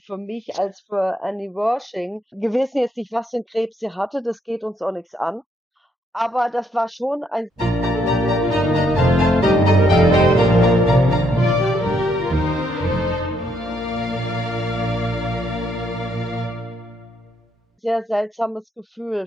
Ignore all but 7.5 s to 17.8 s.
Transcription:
7.59 A#1 A#2 A#3 D4 F4 D5 A#5
7.83 G4 D5 A#5
7.95 A4
8.05 A#1 A#2 G4 D5 A#5
8.28 D5 A#5
8.41 F4
8.51 G1 G2 D#4 D#5 A#5
8.74 D4 D#5 A#5
8.87 D#4
8.96 F1 F2 A3 C4 F4 C5 F5 A5
9.19 C5 F5 A5
9.42 G1 G2 G3 D#4 G4 D#5 A#5
9.66 A4 D#5 A#5
9.78 A#4
9.88 F1 F2 G3 D#4 A4 D#5 F5 G5
10.12 C5 D#5 F5 G5
10.36 A#1 A#2 F3 D4 A#4 D5 F5 A#5
10.62 D5 F5 A#5
10.86 A#1 C3 D5 F5 A#5
11.10 D3 D5 F5 A#5
11.25 D#3
11.35 A#1 A#2 F4 D5
11.60 G4
11.73 A4
11.83 G1 G2 G4 A#4
12.21 F4
12.31 D#2 D#4 C5
12.57 C4
12.71 D4
12.83 F1 F2 D#4 A4 C5
13.39 A#1 A#2 A#3 A#4 D5 F5

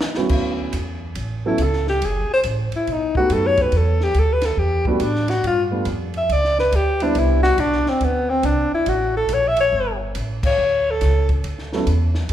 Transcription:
0.01 snare
0.15 D2 F#3 B3 C#4 E4 F#4, snare
0.29 D2, kick, crash
0.73 E2, kick, hi-hat pedal, ride
1.15 A1, kick, ride
1.46 F#3 B3 C#4 E4 A4
1.58 C#2, kick, hi-hat pedal, ride
1.63 A4
1.73 snare
1.87 G4, snare
2.02 F#1 G#4, kick, ride
2.29 muted upright bass stroke
2.33 C5
2.43 A1, kick, hi-hat pedal, ride
2.72 E4, muted upright bass stroke, ride
2.87 B1, kick, ride
2.92 D#4
3.15 A3 B3 D#4 F#4 G4, muted upright bass stroke, kick
3.30 F#2 A4, kick, hi-hat pedal, ride
3.47 C#5
3.57 kick, ride
3.62 B4
3.72 E2, kick, ride
3.77 A4
4.01 G4, snare
4.14 D2, kick, hi-hat pedal, ride
4.19 A4
4.33 B4
4.42 A4, snare, ride
4.57 E2 G4, kick
4.85 G3 A3 B3 D4 F#4, kick
5.00 A2 D4, kick, hi-hat pedal, ride
5.15 snare
5.28 F#4, snare, ride
5.44 G2 F4, kick, ride
5.71 G3 A3 B3 D4 F4
5.85 F2, kick, hi-hat pedal, ride
6.14 E5, ride
6.29 C#2 D5, kick, ride
6.44 snare
6.59 B4, snare
6.72 D2 G4, kick, hi-hat pedal, ride
7.00 G3 B3 C4 D4 E4, ride
7.15 C2 E4, kick, ride
7.43 F#4, snare
7.57 B1 D4, kick, hi-hat pedal, ride
7.72 snare
7.86 C4, muted upright bass stroke, snare
8.01 D2 B3, kick, ride
8.29 C4
8.43 C2 D4, kick, hi-hat pedal, ride
8.72 E4, muted upright bass stroke
8.86 A1 F#4, kick, ride
9.17 A4
9.29 A#1, kick, hi-hat pedal, ride
9.34 C#5
9.48 E5
9.57 C#5, ride
9.72 G1, kick
10.15 A1, kick, hi-hat pedal, ride
10.43 C#5, kick, crash
10.58 D2
10.91 A4
11.01 C#2, kick, snare, hi-hat pedal, ride
11.29 kick, ride
11.44 D2, kick, ride
11.59 snare
11.73 F#3 B3 C#4 E4 A4, snare
11.87 E2, kick, hi-hat pedal, ride
12.15 snare
12.29 F#2, kick, ride

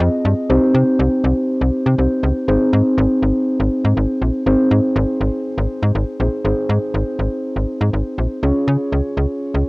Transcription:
0.00 F2 C4 F4 G#4 D#5
0.25 G2
0.50 C2 C4 D#4 G4 C5
0.74 C3
0.99 C2
1.24 C2
1.61 C2
1.86 C3
1.98 C2 C4 D#4 G4 C5
2.23 C#2
2.48 G#1 C4 D#4 G#4 C5
2.73 G#2
2.98 G#1
3.22 G#1
3.60 G#1
3.84 G#2
3.97 G#1
4.21 A#1
4.46 G#1 C4 D#4 G#4 C5
4.71 G#2
4.96 G#1
5.21 G#1
5.58 G#1
5.83 G#2
5.95 G#1
6.20 A#1 C4 D#4 G#4 C5
6.45 G#1 C4 D#4 G#4 C5
6.69 G#2
6.94 G#1
7.19 G#1
7.56 G#1
7.81 G#2
7.93 G#1
8.18 A#1
8.43 C#2 C#4 F4 G#4 C#5
8.68 C#3
8.92 C#2
9.17 C#2
9.54 C#2

